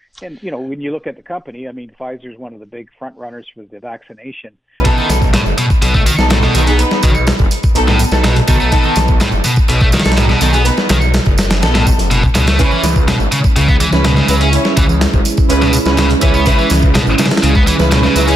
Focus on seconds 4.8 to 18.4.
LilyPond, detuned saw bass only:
\new Staff \with { instrumentName = "Detuned saw bass" } { \clef bass \time 4/4 \key b \mixolydian \tempo 4 = 124 r8 b,,8 r16 fis,,16 r8 b,,8 r16 b,,8 r16 b,,8 | r8 b,,8 r16 fis,,16 r8 b,,8 r16 b,,8 r16 b,,8 | r8 b,,8 r16 fis,,16 r8 b,,8 r16 b,,8 r16 b,,8 | r8 b,,8 r16 fis,,8. b,,8 r16 fis,,8 r16 cis,8 |
r8 cis,8 r16 gis,,16 r8 cis,8 r16 cis,8 r16 cis,8 | r8 cis,8 r16 gis,,16 r8 cis,8 r16 cis,8 r16 cis,8 | r8 cis,8 r16 gis,,16 r8 cis,8 r16 cis,8 r16 cis,8 | }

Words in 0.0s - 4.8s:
And, you know, when you look at the company, I mean, Pfizer is one of the big front runners for the vaccination.